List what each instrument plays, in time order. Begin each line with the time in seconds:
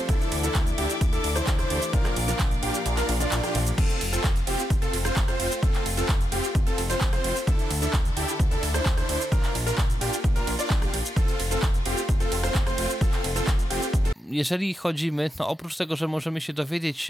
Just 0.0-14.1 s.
Already playing: felt piano F3 A3 C4 D4 F4 G4, string section A4
0.08 analog synth bass D2, felt piano E3 A3 D4 E4, supersaw synth D4 E4 A4, grand piano A4, string section D5 E5 D6, kick, closed hi-hat, ride, shaker
0.21 shaker
0.32 analog synth bass D2, open hi-hat, ride
0.42 felt piano E3 A3 D4 E4, supersaw synth D4 E4 A4, grand piano A4, closed hi-hat, shaker
0.55 analog synth bass D2, kick, clap, closed hi-hat, ride, shaker
0.66 closed hi-hat, shaker
0.78 analog synth bass D2, supersaw synth D4 E4 G4, grand piano G4, open hi-hat, ride
0.90 closed hi-hat, shaker
1.01 analog synth bass D2, kick, closed hi-hat, ride, shaker
1.13 supersaw synth D4 E4 A4, grand piano A4, closed hi-hat, shaker
1.24 analog synth bass D2, open hi-hat, ride
1.35 felt piano E3 A3 D4 E4, supersaw synth D4 E4 C5, grand piano C5, cross-stick, closed hi-hat, shaker
1.47 analog synth bass D2, kick, clap, closed hi-hat, ride, shaker
1.59 supersaw synth D4 E4 C5, grand piano C5, cross-stick, closed hi-hat, shaker
1.70 analog synth bass D2, felt piano E3 A3 D4 G4, open hi-hat, ride
1.82 closed hi-hat, shaker
1.93 analog synth bass A#1, felt piano A#2 F3 A#3 D4 F4, supersaw synth D4 F4 A#4, grand piano A#4, string section A#4 F5, kick, closed hi-hat, ride, shaker
2.05 cross-stick, clap, closed hi-hat, shaker
2.16 analog synth bass A#1, open hi-hat, ride
2.27 felt piano A#2 F3 A#3 D4 F4, supersaw synth D4 F4 A#4, grand piano A#4, closed hi-hat, shaker
2.39 analog synth bass A#1, kick, clap, closed hi-hat, ride, shaker
2.51 closed hi-hat, shaker
2.63 analog synth bass A#1, supersaw synth D4 F4 G4, grand piano G4, open hi-hat, ride
2.74 closed hi-hat, shaker
2.86 analog synth bass A#1, closed hi-hat, ride, shaker
2.97 supersaw synth D4 F4 A#4, grand piano A#4, clap, closed hi-hat, shaker
3.09 analog synth bass A#1, open hi-hat, ride
3.20 felt piano A#2 F3 A#3 D4 F4, supersaw synth D4 F4 D5, grand piano D5, closed hi-hat, shaker
3.32 analog synth bass A#1, clap, closed hi-hat, ride, shaker
3.43 supersaw synth D4 F4 G4, grand piano G4, cross-stick, closed hi-hat, shaker
3.54 analog synth bass A#1, felt piano F3 A#3 D4 G4, open hi-hat, ride
3.67 closed hi-hat, shaker
3.78 analog synth bass F1, string section A3 C4 F4, supersaw synth C4 F4 A4, grand piano A4, kick, closed hi-hat, crash, shaker
3.90 closed hi-hat, shaker
4.01 analog synth bass F1, open hi-hat, ride
4.13 supersaw synth C4 F4 A4, grand piano A4, closed hi-hat, shaker
4.24 analog synth bass F1, kick, clap, closed hi-hat, shaker
4.36 closed hi-hat, shaker
4.47 analog synth bass F1, supersaw synth C4 F4 G4, grand piano G4, open hi-hat, ride
4.59 closed hi-hat, shaker
4.70 analog synth bass F1, kick, closed hi-hat, shaker
4.82 supersaw synth C4 F4 A4, grand piano A4, closed hi-hat, shaker
4.93 analog synth bass F1, open hi-hat, ride
5.05 supersaw synth C4 F4 C5, grand piano C5, cross-stick, closed hi-hat, shaker
5.16 analog synth bass F1, kick, clap, closed hi-hat, shaker
5.28 supersaw synth C4 F4 C5, grand piano C5, cross-stick, closed hi-hat, shaker
5.40 analog synth bass F1, open hi-hat, ride
5.51 closed hi-hat, shaker
5.63 analog synth bass F1, supersaw synth C4 F4 A4, grand piano A4, kick, closed hi-hat, shaker
5.74 clap, closed hi-hat, shaker
5.86 analog synth bass F1, open hi-hat, ride
5.97 supersaw synth C4 F4 A4, grand piano A4, closed hi-hat, shaker
6.09 analog synth bass F1, kick, clap, closed hi-hat, shaker
6.21 closed hi-hat, shaker
6.32 analog synth bass F1, supersaw synth C4 F4 G4, grand piano G4, open hi-hat, ride
6.44 closed hi-hat, shaker
6.55 analog synth bass F1, kick, closed hi-hat, shaker
6.66 supersaw synth C4 F4 A4, grand piano A4, closed hi-hat, shaker
6.78 analog synth bass F1, open hi-hat, ride
6.89 supersaw synth C4 F4 C5, grand piano C5, closed hi-hat, shaker
7.01 analog synth bass F1, kick, clap, closed hi-hat, shaker
7.13 supersaw synth C4 F4 C5, grand piano C5, cross-stick, closed hi-hat, shaker
7.24 analog synth bass F1, open hi-hat, ride
7.36 closed hi-hat, shaker
7.47 analog synth bass D2, string section D3 D4 E4 A4, supersaw synth D4 E4 A4, grand piano A4, kick, closed hi-hat, shaker
7.59 closed hi-hat, shaker
7.70 analog synth bass D2, open hi-hat, ride
7.82 supersaw synth D4 E4 A4, grand piano A4, closed hi-hat, shaker
7.93 analog synth bass D2, kick, clap, closed hi-hat, shaker
8.05 closed hi-hat, shaker
8.16 analog synth bass D2, supersaw synth D4 E4 G4, grand piano G4, open hi-hat, ride
8.28 closed hi-hat, shaker
8.40 analog synth bass D2, kick, closed hi-hat, shaker
8.51 supersaw synth D4 E4 A4, grand piano A4, closed hi-hat, shaker
8.63 analog synth bass D2, open hi-hat, ride
8.74 supersaw synth D4 E4 C5, grand piano C5, cross-stick, closed hi-hat, shaker
8.86 analog synth bass D2, kick, clap, closed hi-hat, shaker
8.97 supersaw synth D4 E4 C5, grand piano C5, cross-stick, closed hi-hat, shaker
9.09 analog synth bass D2, open hi-hat, ride
9.21 closed hi-hat, shaker
9.32 analog synth bass A#1, string section A#3 D4 F4, supersaw synth D4 F4 A#4, grand piano A#4, kick, closed hi-hat, shaker
9.43 clap, closed hi-hat, shaker
9.55 analog synth bass A#1, open hi-hat, ride
9.66 supersaw synth D4 F4 A#4, grand piano A#4, closed hi-hat, shaker
9.78 analog synth bass A#1, kick, clap, closed hi-hat, shaker
9.90 closed hi-hat, shaker
10.01 analog synth bass A#1, supersaw synth D4 F4 G4, grand piano G4, open hi-hat, ride
10.13 closed hi-hat, shaker
10.24 analog synth bass A#1, kick, closed hi-hat, shaker
10.36 supersaw synth D4 F4 A#4, grand piano A#4, closed hi-hat, shaker
10.47 analog synth bass A#1, open hi-hat, ride
10.59 supersaw synth D4 F4 D5, grand piano D5, closed hi-hat, shaker
10.70 analog synth bass A#1, kick, clap, closed hi-hat, shaker
10.82 supersaw synth D4 F4 G4, grand piano G4, cross-stick, closed hi-hat, shaker
10.93 analog synth bass A#1, open hi-hat, ride
11.05 closed hi-hat, shaker
11.16 analog synth bass F1, string section A3 C4, supersaw synth C4 F4 A4, grand piano A4, kick, closed hi-hat, shaker
11.28 closed hi-hat, shaker
11.40 analog synth bass F1, open hi-hat, ride
11.51 supersaw synth C4 F4 A4, grand piano A4, closed hi-hat, shaker
11.62 analog synth bass F1, kick, clap, closed hi-hat, shaker
11.74 closed hi-hat, shaker
11.86 analog synth bass F1, supersaw synth C4 F4 G4, grand piano G4, open hi-hat, ride
11.97 closed hi-hat, shaker
12.09 analog synth bass F1, kick, closed hi-hat, shaker
12.20 supersaw synth C4 F4 A4, grand piano A4, closed hi-hat, shaker
12.32 analog synth bass F1, open hi-hat, ride
12.43 supersaw synth C4 F4 C5, grand piano C5, cross-stick, shaker
12.55 analog synth bass F1, kick, clap, closed hi-hat, shaker
12.66 supersaw synth C4 F4 C5, grand piano C5, cross-stick, closed hi-hat, shaker
12.78 analog synth bass F1, open hi-hat, ride
12.90 closed hi-hat, shaker
13.01 analog synth bass F1, supersaw synth C4 F4 A4, grand piano A4, kick, closed hi-hat, shaker
13.13 clap, closed hi-hat, shaker
13.24 analog synth bass F1, open hi-hat, ride
13.36 supersaw synth C4 F4 A4, grand piano A4, closed hi-hat, shaker
13.47 analog synth bass F1, kick, clap, closed hi-hat, shaker
13.59 closed hi-hat, shaker
13.70 analog synth bass F1, supersaw synth C4 F4 G4, grand piano G4, open hi-hat, ride
13.82 closed hi-hat, shaker
13.93 analog synth bass F1, kick, closed hi-hat, shaker
14.05 supersaw synth C4 F4 A4, grand piano A4, closed hi-hat, shaker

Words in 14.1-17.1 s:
jeżeli chodzimy, no oprócz tego, że możemy się dowiedzieć